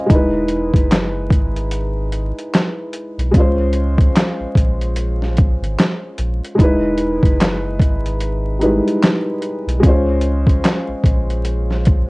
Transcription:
0.00 0.06 G#3 medium
0.00 0.12 C#4 soft
0.00 0.10 F4 soft
0.00 0.11 C5 soft
0.00 0.11 D#5 medium
0.00 0.12 F5 medium
0.00 0.12 G#5 medium
0.00 0.11 A#5 medium
0.06 0.71 E1 loud
0.06 3.28 G#3 medium
0.06 3.30 D#4 medium
0.06 kick loud
0.10 3.31 E4 medium
0.10 closed hi-hat medium
0.15 3.33 B4 medium
0.48 closed hi-hat medium
0.74 1.32 F#1 medium
0.74 kick medium
0.74 closed hi-hat soft
0.91 snare loud
0.91 clap medium
0.91 closed hi-hat medium
1.31 2.32 G#1 medium
1.31 kick medium
1.31 closed hi-hat medium
1.57 closed hi-hat soft
1.71 closed hi-hat medium
2.12 closed hi-hat medium
2.39 closed hi-hat soft
2.54 snare loud
2.54 clap medium
2.54 closed hi-hat medium
2.93 closed hi-hat medium
3.18 3.33 B1 medium
3.18 closed hi-hat medium
3.32 4.11 C#2 loud
3.32 6.53 G#3 medium
3.32 6.54 C#4 medium
3.32 kick loud
3.32 closed hi-hat medium
3.37 6.56 F4 medium
3.37 6.57 C5 medium
3.73 closed hi-hat medium
3.98 kick medium
3.98 closed hi-hat soft
4.16 snare loud
4.16 clap loud
4.16 closed hi-hat medium
4.40 4.46 A#1 soft
4.55 5.57 A#1 loud
4.55 kick medium
4.55 closed hi-hat medium
4.81 closed hi-hat soft
4.96 closed hi-hat medium
5.22 snare soft
5.37 kick medium
5.37 closed hi-hat medium
5.61 5.76 G#1 medium
5.61 closed hi-hat medium
5.79 snare loud
5.79 clap medium
5.79 closed hi-hat medium
6.18 6.41 A#1 medium
6.18 closed hi-hat medium
6.44 closed hi-hat medium
6.55 8.55 G#3 medium
6.55 8.57 D#4 medium
6.59 7.20 E1 loud
6.59 8.58 E4 medium
6.59 kick loud
6.59 closed hi-hat medium
6.64 8.60 B4 medium
6.98 closed hi-hat medium
7.23 7.81 F#1 loud
7.23 kick medium
7.23 closed hi-hat soft
7.41 snare loud
7.41 clap loud
7.41 closed hi-hat medium
7.80 8.81 G#1 loud
7.80 kick medium
7.80 closed hi-hat medium
8.06 closed hi-hat soft
8.21 closed hi-hat medium
8.59 8.68 G3 soft
8.59 9.82 D#4 soft
8.59 9.83 E4 medium
8.59 closed hi-hat medium
8.63 9.78 G#3 medium
8.63 9.84 B4 medium
8.88 closed hi-hat soft
9.03 snare loud
9.03 clap medium
9.03 closed hi-hat medium
9.42 closed hi-hat medium
9.67 9.82 B1 medium
9.67 closed hi-hat medium
9.80 10.60 C#2 loud
9.80 12.09 G#3 medium
9.80 12.09 C#4 medium
9.80 kick loud
9.80 closed hi-hat medium
9.85 12.09 F4 medium
9.85 12.09 C5 medium
10.21 closed hi-hat medium
10.47 kick medium
10.47 closed hi-hat soft
10.64 snare loud
10.64 clap loud
10.64 closed hi-hat medium
10.88 10.95 A#1 soft
11.04 12.05 A#1 loud
11.04 kick medium
11.04 closed hi-hat medium
11.30 closed hi-hat soft
11.45 closed hi-hat medium
11.71 snare soft
11.85 kick medium
11.85 closed hi-hat medium

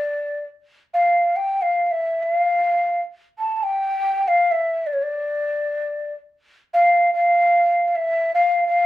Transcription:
0.00 0.45 D5 medium
0.94 1.38 F5 medium
1.36 1.63 G5 medium
1.62 1.86 F5 medium
1.86 1.93 F5 medium
1.91 2.24 E5 medium
2.23 3.00 F5 medium
3.39 3.56 A5 medium
3.56 3.65 A5 medium
3.63 4.29 G5 loud
4.28 4.53 F5 medium
4.51 4.88 E5 medium
4.86 4.95 D5 medium
4.93 5.04 C#5 medium
5.03 6.14 D5 medium
6.74 7.11 F5 medium
7.14 7.88 F5 medium
7.88 7.97 F5 medium
7.96 8.32 E5 medium
8.34 8.65 F5 medium
8.67 8.86 F5 medium

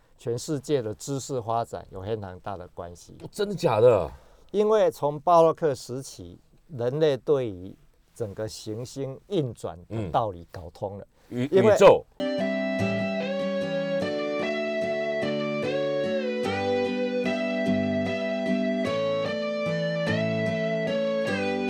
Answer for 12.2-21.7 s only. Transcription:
12.20 12.38 C4 soft
12.20 12.38 D4 soft
12.20 12.39 G4 soft
12.20 12.75 D5 medium
12.38 12.79 G3 medium
12.38 12.80 C4 medium
12.38 12.79 D4 medium
12.38 12.78 G4 medium
12.38 12.78 E5 medium
12.79 13.00 A2 medium
12.79 13.00 E3 medium
12.79 13.00 G3 medium
12.79 12.99 C#4 medium
12.79 12.98 G4 medium
12.79 13.22 E5 medium
12.99 13.40 G3 soft
12.99 13.40 C#4 soft
12.99 13.38 G4 soft
13.20 13.97 C#5 medium
13.40 13.60 G3 soft
13.40 13.61 C#4 soft
13.40 13.60 G4 medium
13.61 13.99 E3 medium
13.61 14.00 G3 medium
13.61 14.01 C#4 medium
13.61 14.01 G4 medium
14.00 14.41 D3 medium
14.00 14.41 A3 medium
14.00 14.40 D4 medium
14.00 14.38 F#4 medium
14.00 14.43 D5 loud
14.39 14.80 A3 soft
14.39 14.81 D4 soft
14.39 14.81 F#4 soft
14.43 15.23 E5 loud
14.81 15.22 D3 medium
14.81 15.21 A3 medium
14.81 15.21 D4 medium
14.81 15.20 F#4 medium
15.22 15.61 D3 soft
15.22 15.62 A3 medium
15.22 15.63 D4 medium
15.22 15.63 F#4 medium
15.22 15.61 D5 medium
15.62 16.03 D3 medium
15.62 16.04 A3 soft
15.62 16.04 D4 soft
15.62 16.02 F#4 medium
15.62 16.24 C#5 medium
16.04 16.44 A3 soft
16.04 16.43 D4 soft
16.04 16.44 F#4 medium
16.24 16.46 B4 medium
16.43 16.84 G2 medium
16.43 16.84 D3 medium
16.43 16.84 G3 medium
16.43 16.85 B3 medium
16.43 16.84 D4 medium
16.43 16.83 G4 medium
16.43 17.22 B4 medium
16.85 17.23 G3 soft
16.85 17.24 B3 soft
16.85 17.25 D4 soft
16.85 17.25 G4 medium
17.24 17.65 G3 medium
17.24 17.65 B3 medium
17.24 17.65 D4 medium
17.24 17.64 G4 medium
17.24 18.06 E5 medium
17.66 18.07 G2 soft
17.66 18.06 D3 medium
17.66 18.04 G3 medium
17.66 18.05 B3 medium
17.66 18.05 D4 medium
17.66 18.06 G4 medium
18.05 18.46 G3 medium
18.05 18.46 B3 medium
18.05 18.46 D4 medium
18.05 18.44 G4 medium
18.05 18.85 E5 medium
18.46 18.86 G3 soft
18.46 18.86 B3 soft
18.46 18.86 D4 soft
18.46 18.86 G4 medium
18.85 19.26 A2 medium
18.85 19.27 E3 medium
18.85 19.27 A3 medium
18.85 19.27 C#4 medium
18.85 19.25 A4 medium
18.85 19.25 C#5 medium
19.26 19.66 A3 soft
19.26 19.66 A4 medium
19.26 20.07 D5 medium
19.66 20.07 E3 medium
19.66 20.07 A3 medium
19.66 20.05 A4 medium
20.07 20.48 A2 medium
20.07 20.45 E3 medium
20.07 20.45 A3 medium
20.07 20.46 C#4 medium
20.07 20.47 A4 medium
20.07 20.87 E5 medium
20.46 20.87 E3 medium
20.46 20.87 A3 medium
20.46 20.87 C#4 medium
20.46 20.86 A4 soft
20.87 21.27 A3 soft
20.87 21.27 C#4 medium
20.87 21.28 A4 medium
20.87 21.29 C#5 medium
21.26 21.68 G2 medium
21.26 21.68 D3 medium
21.26 21.68 G3 medium
21.26 21.68 B3 medium
21.26 21.67 D4 medium
21.26 21.66 G4 medium
21.26 21.69 B4 medium

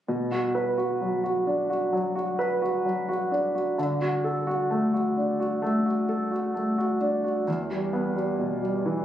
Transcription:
0.08 3.74 B2 soft
0.32 0.76 F#4 soft
0.55 2.36 B4 soft
0.78 1.22 F#4 soft
1.01 1.91 F#3 soft
1.24 1.68 F#4 soft
1.47 3.28 D4 soft
1.70 2.14 F#4 soft
1.92 2.83 F#3 soft
2.15 2.61 F#4 soft
2.39 3.74 B4 soft
2.62 3.07 F#4 soft
2.85 3.75 F#3 soft
3.09 3.53 F#4 soft
3.32 3.77 D4 soft
3.55 3.77 F#4 soft
3.78 7.43 D3 soft
4.01 4.45 F#4 soft
4.24 6.05 A4 soft
4.47 4.92 F#4 soft
4.70 5.61 A3 soft
4.94 5.38 F#4 soft
5.17 6.97 D4 soft
5.40 5.84 F#4 soft
5.62 6.53 A3 soft
5.86 6.30 F#4 soft
6.09 7.43 A4 soft
6.31 6.76 F#4 soft
6.54 7.44 A3 soft
6.78 7.23 F#4 soft
7.01 7.46 D4 soft
7.24 7.47 F#4 soft
7.48 9.04 E2 soft
7.70 8.14 G3 soft
7.93 9.04 B3 soft
8.16 8.60 G3 soft
8.39 9.04 B2 soft
8.62 9.04 G3 soft
8.86 9.04 E3 soft

